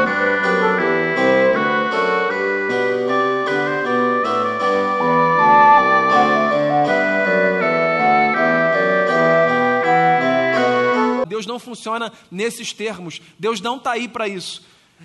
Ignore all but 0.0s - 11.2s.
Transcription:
X:1
M:3/4
L:1/16
Q:1/4=81
K:G
V:1 name="Flute"
B3 A G2 c2 B2 A2 | G8- G2 z2 | g2 b2 a2 g2 f e d f | e2 d2 e2 f2 e2 d2 |
e2 g2 f2 e2 _e B A c |]
V:2 name="Oboe"
D4 E4 F4 | B4 d2 B c d2 e d | d12 | B4 A4 G4 |
G4 E4 F2 z2 |]
V:3 name="Harpsichord"
z2 [B,G]2 z2 [CG]2 z2 [A,D]2 | z2 [B,D]4 [B,D]4 [B,D]2 | [B,D]8 [A,CD]4 | [B,D]12 |
[B,G]8 [A,B,F]4 |]
V:4 name="Harpsichord" clef=bass
G,,2 F,,2 E,,2 C,,2 D,,2 F,,2 | G,,2 B,,2 C,2 D,2 B,,2 A,,2 | G,,2 E,,2 D,,2 C,,2 D,,2 D,2 | G,,2 F,,2 E,,2 D,,2 E,,2 F,,2 |
E,,2 B,,2 E,2 C,2 B,,2 B,2 |]
V:5 name="Cello" clef=bass
G,,2 F,,2 E,,2 C,,2 D,,2 F,,2 | G,,2 B,,2 C,2 D,2 B,,2 A,,2 | G,,2 E,,2 D,,2 C,,2 D,,2 D,2 | G,,2 F,,2 E,,2 D,,2 E,,2 F,,2 |
E,,2 B,,2 E,2 C,2 B,,2 B,2 |]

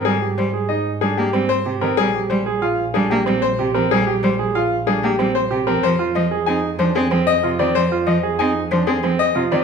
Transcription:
X:1
M:6/4
L:1/8
Q:1/4=187
K:Bbmix
V:1 name="Grand piano"
A z c z e z A G z c z B | A z c z f z A G z c z B | A z c z f z A G z c z B | c z e z a z c A z e z d |
c z e z a z c A z e z d |]
V:2 name="Grand piano"
z G z A E z D z C z G C | z G z A F z D z C z G C | z G z A F z D z C z G C | z F z A E z D z C z F C |
z F z A E z D z C z F C |]
V:3 name="Cello" clef=bass
G, z G, z3 G, B, G, z C, E, | G, z G, z3 G, B, G, z C, F, | G, z G, z3 G, B, G, z C, F, | F, z F, z C z F, C F, z C, E, |
F, z F, z C z F, C F, z C, E, |]
V:4 name="Double bass" clef=bass
A,,12 | B,,,12- | B,,,12 | F,,12- |
F,,12 |]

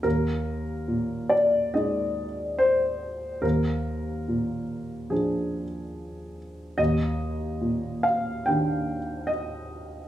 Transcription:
X:1
M:4/4
L:1/8
Q:1/4=71
K:Ablyd
V:1 name="Grand piano"
B3 d e2 c2 | B4 A3 z | e3 f g2 e2 |]
V:2 name="Grand piano" clef=bass
E,,2 B,,2 [A,EA]4 | E,,2 B,,2 [F,D]4 | E,,2 B,,2 [E,DG]4 |]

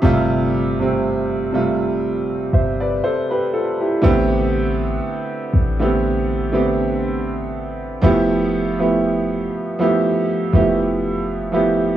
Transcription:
X:1
M:4/4
L:1/16
Q:"Swing 16ths" 1/4=60
K:Am
V:1 name="Grand piano"
z8 z2 [ce] [Bd] [Ac] [GB] [FA] [EG]- | [EG] z12 z3 | z16 |]
V:2 name="Grand piano"
[C,G,A,F]3 [C,G,A,C]3 [C,G,A,F]3 z6 z | [D,A,B,CG]6 z [D,A,B,CG]3 [D,A,B,CG]4- [D,A,B,CG] z | [F,A,B,EG]3 [F,A,B,EG]3 z [F,A,B,EG]3 [F,A,B,EG]3 z [F,A,B,EG]2 |]
V:3 name="808-style bass" clef=bass
G,,,8- G,,,2 G,,,2 z4 | A,,,4 z2 A,,,8- A,,,2 | F,,,6 z4 F,,,6 |]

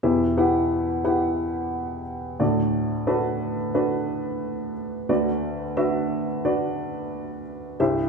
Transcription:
X:1
M:4/4
L:1/8
Q:1/4=89
K:Em
V:1 name="Upright piano"
[EGBe] [EGBf] z [EGBf]3 z [DFAd]- | [DFAd] [DFAB] z [DFAB]3 z [DFBd]- | [DFBd] [DFBe] z [DFBd]3 z [EGce] |]
V:2 name="Upright piano" clef=bass
[E,,B,,]6- [E,,B,,] [D,,A,,]- | [D,,A,,]6- [D,,A,,] [D,,D,]- | [D,,D,]6- [D,,D,] [C,,G,,] |]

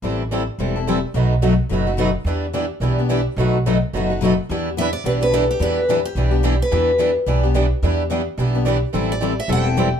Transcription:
X:1
M:4/4
L:1/8
Q:"Swing" 1/4=216
K:Bphr
V:1 name="Steel-string acoustic guitar"
z8 | z8 | z8 | z8 |
[K:Em] z2 e d B B A G | B2 A G4 B- | B3 z4 z | z8 |
z d2 e g4 |]
V:2 name="Steel-string acoustic guitar"
[E,G,CEA] z [E,G,CEA] z [E,G,CEA] z [E,G,CEA] z | [B,,F,A,^DFB] z [B,,F,A,DFB] z [B,,F,A,DFB] z [B,,F,A,DFB] z | [E,G,DEB] z [E,G,DEB] z [E,G,DEB] z [E,G,DEB] z | [B,,F,A,^DFB] z [B,,F,A,DFB] z [B,,F,A,DFB] z [B,,F,A,DFB] z |
[K:Em] [E,G,DEB] z [E,G,DEB] z [E,G,DEB] z [E,G,DEB] z | [E,G,DEB] z [E,G,DEB] z [E,G,DEB] z [E,G,DEB] z | [E,G,DEB] z [E,G,DEB] z [E,G,DEB] z [E,G,DEB] z | [E,G,DEB] z [E,G,DEB] z [E,G,DEB] z [E,G,DEB] z |
[E,G,CEA] z [E,G,CEA] z [E,G,CEA] z [E,G,CEA] z |]
V:3 name="Steel-string acoustic guitar"
[E,G,CEA] z [E,G,CEA] z [E,G,CEA] [CEA] [E,G,CEA] z | [B,,F,A,^DF] z [B,,F,A,DF] z [B,,F,A,DF] [A,DF] [B,,F,A,DF] z | [E,B,DG] z [E,B,DG] z [E,B,DG] [B,DG] [E,B,DG] z | [B,,F,A,^DF] z [B,,F,A,DF] z [B,,F,A,DF] [A,DF] [B,,F,A,DF] z |
[K:Em] [E,B,DG] z [E,B,DG] z [E,B,DG] [B,DG] [E,B,DG] z | [E,B,DG] z [E,B,DG] z [E,B,DG] [B,DG] [E,B,DG] z | [E,B,DG] z [E,B,DG] z [E,B,DG] [B,DG] [E,B,DG] z | [E,B,DG] z [E,B,DG] z [E,B,DG] [B,DG] [E,B,DG] z |
[E,G,CEA] z [E,G,CEA] z [E,G,CEA] [CEA] [E,G,CEA] z |]
V:4 name="Upright bass" clef=bass
A,,,4 E,,,4 | B,,,4 F,,,4 | E,,4 B,,,4 | B,,,4 F,,,4 |
[K:Em] E,,4 B,,,4 | E,,4 B,,,4 | E,,4 B,,,4 | E,,4 B,,,4 |
A,,,4 E,,,4 |]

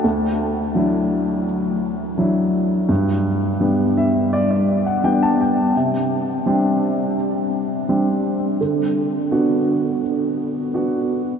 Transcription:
X:1
M:4/4
L:1/16
Q:1/4=84
K:Dmix
V:1 name="Upright piano"
z16 | z6 e2 d d2 f g a g2 | z16 | z16 |]
V:2 name="Upright piano"
D,,4 [F,DE]4 z4 [F,DE]4 | G,,4 [G,B,D]4 z4 [G,B,D]4 | C,4 [G,CD]4 z4 [G,CD]4 | D,4 [B,DF]4 z4 [B,DF]4 |]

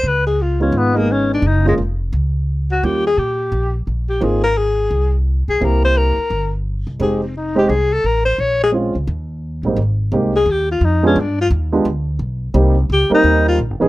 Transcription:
X:1
M:4/4
L:1/8
Q:"Swing" 1/4=173
K:Ab
V:1 name="Alto saxophone"
_c A F D _C B, D =D | E A, z4 z _G | G A G3 z2 G | A B A3 z2 A |
B c B3 z3 | A C E G A =A B c | d A z6 | z3 A G F E D |
=D F z6 | z2 G E2 F z2 |]
V:2 name="Upright piano"
z3 [A,_CEF]2 [A,CEA]3 | z [A,B,DF] z6 | [G,B,DF] z6 z | [B,CEF] z6 z |
[B,C=EG]3 z4 z | [A,CEG] z2 [A,CEG] z4 | z2 [A,CDF] z4 [A,,G,B,CE] | z2 [A,B,CEG] z4 [A,=B,=DFA] |
z3 [A,=B,=DFG] z4 | [G,B,CEG] z2 [G,B,CEB]3 z [=E,=B,D_EA] |]
V:3 name="Upright bass" clef=bass
D,,4 A,,,4 | _G,,,2 F,,,2 D,,4 | E,,2 B,,2 B,,,2 B,,,2 | A,,,4 C,,3 =B,,, |
C,,3 z G,,,3 C,, | F,,,4 C,,2 =A,,,2 | B,,,3 D,, E,,3 B,,, | A,,,2 C,,2 E,,2 F,,2 |
G,,2 E,,2 =D,,2 =B,,,2 | C,,2 D,, z E,,2 (3B,,, G,,, E,,, |]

